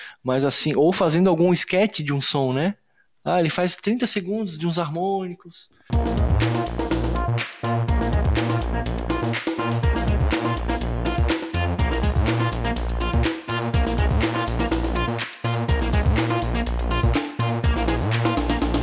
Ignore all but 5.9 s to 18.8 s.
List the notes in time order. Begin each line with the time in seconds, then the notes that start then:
5.93 A#1 A#3, kick, ride
6.06 A#3, snare
6.17 G#3, kick, ride
6.30 A#2, kick
6.42 snare, clap, ride
6.54 F4, snare
6.66 A#1, ride
6.79 A#3, snare
6.90 A#1, snare, ride
7.04 snare
7.15 F4, ride
7.28 A#2
7.39 clap, ride
7.52 ride
7.63 A#2 F4, open hi-hat
7.88 A#1 A#3, kick, ride
8.01 A#3, snare
8.12 G#3, kick, ride
8.25 A#2, kick
8.37 snare, clap, ride
8.50 F4, snare
8.61 A#1, ride
8.74 A#3
8.86 A#1, ride
8.98 ride
9.10 F4, snare, ride
9.22 A#2, snare
9.35 clap, open hi-hat
9.47 snare, ride
9.59 A#2 F4, snare
9.72 open hi-hat
9.83 A#1 A#3, kick, ride
9.96 A#3, snare
10.08 G#3, kick, ride
10.21 A#2, kick
10.32 snare, clap, ride
10.45 F4, snare
10.56 A#1, ride
10.69 A#3, snare
10.81 A#1, ride
11.05 F4, snare, ride
11.18 A#2, kick
11.30 snare, clap, ride
11.42 snare
11.54 F2 F4, open hi-hat
11.79 A#1 A#3, kick, ride, tambourine
11.91 A#3, snare, tambourine
12.03 G#3, kick, ride, tambourine
12.16 A#2, kick, tambourine
12.28 snare, clap, ride, tambourine
12.40 F4, snare, tambourine
12.52 A#1, ride, tambourine
12.64 A#3, tambourine
12.76 A#1, ride, tambourine
12.89 ride, tambourine
13.00 F4, ride, tambourine
13.13 A#2, kick, tambourine
13.25 snare, clap, ride, tambourine
13.37 tambourine
13.49 A#2 F4, ride, tambourine
13.62 tambourine
13.74 A#1 A#3, kick, ride, tambourine
13.86 A#3, snare, tambourine
13.97 G#3, kick, ride, tambourine
14.10 A#2, kick, tambourine
14.22 snare, clap, ride, tambourine
14.35 F4, snare, tambourine
14.47 A#1, ride, tambourine
14.59 A#3, snare, tambourine
14.71 A#1, snare, ride, tambourine
14.84 snare, tambourine
14.95 F4, ride, tambourine
15.08 A#2, tambourine
15.20 clap, ride, tambourine
15.32 ride, tambourine
15.44 A#2 F4, open hi-hat, tambourine
15.56 tambourine
15.68 A#1 A#3, kick, ride, tambourine
15.81 A#3, snare, tambourine
15.93 G#3, kick, ride, tambourine
16.05 A#2, kick, tambourine
16.17 snare, clap, ride, tambourine
16.30 F4, snare, tambourine
16.42 A#1, ride, tambourine
16.55 A#3, tambourine
16.66 A#1, ride, tambourine
16.79 ride, tambourine
16.91 F4, ride, tambourine
17.03 A#2, kick, tambourine
17.15 snare, clap, ride, tambourine
17.27 tambourine
17.39 A#2 F4, ride, tambourine
17.52 tambourine
17.64 A#1 A#3, kick, ride, tambourine
17.76 A#3, snare, tambourine
17.88 G#3, snare, ride, tambourine
18.00 A#2, tambourine
18.13 clap, ride, tambourine
18.25 F4, snare, ride, tambourine
18.37 A#1, snare, ride, tambourine
18.50 A#3, snare, ride, tambourine
18.61 A#1, snare, ride, tambourine
18.74 snare, ride, tambourine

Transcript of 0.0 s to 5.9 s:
mas assim, ou fazendo algum sketch de um som, né? Ah, ele faz 30 segundos de uns harmônicos,